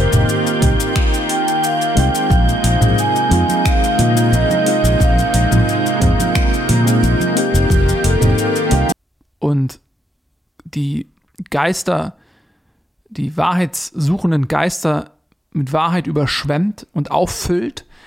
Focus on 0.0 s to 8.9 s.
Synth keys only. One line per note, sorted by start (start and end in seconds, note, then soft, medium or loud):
0.12 0.58 A#3 medium
0.12 0.58 C4 medium
0.12 0.59 D#4 medium
0.12 0.59 G4 loud
0.59 1.42 A#3 medium
0.59 1.43 C4 medium
0.59 1.43 D#4 medium
0.59 1.44 G4 loud
1.94 2.76 G#3 medium
1.94 2.77 C4 medium
1.94 2.78 D#4 medium
1.94 2.78 F4 medium
2.80 3.27 G#3 medium
2.80 3.27 C4 medium
2.80 3.27 D#4 medium
2.80 3.28 F4 loud
3.29 4.12 G#3 loud
3.29 4.13 C4 medium
3.29 4.13 D#4 medium
3.29 4.14 F4 loud
4.15 4.62 G#3 medium
4.15 4.62 C4 medium
4.15 4.62 D#4 medium
4.15 4.63 F4 loud
4.64 5.46 G#3 medium
4.64 5.47 C4 medium
4.64 5.47 D#4 medium
4.64 5.48 F4 loud
5.50 5.97 G#3 medium
5.50 5.97 C4 medium
5.50 5.98 D#4 medium
5.50 5.98 F4 loud
5.99 6.82 G#3 medium
5.99 6.82 C4 medium
5.99 6.83 D#4 medium
5.99 6.84 F4 loud
6.85 7.32 G#3 loud
6.85 7.32 C4 medium
6.85 7.32 D#4 medium
6.85 7.33 F4 loud
7.34 8.16 A#3 medium
7.34 8.17 C4 medium
7.34 8.17 D#4 medium
7.34 8.18 G4 loud
8.20 8.66 A#3 medium
8.20 8.67 C4 medium
8.20 8.67 D#4 medium
8.20 8.67 G4 loud
8.69 8.92 A#3 medium
8.69 8.92 C4 medium
8.69 8.92 D#4 medium
8.69 8.92 G4 loud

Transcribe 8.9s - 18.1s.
und die Geister, die wahrheitssuchenden Geister mit Wahrheit überschwemmt und auffüllt,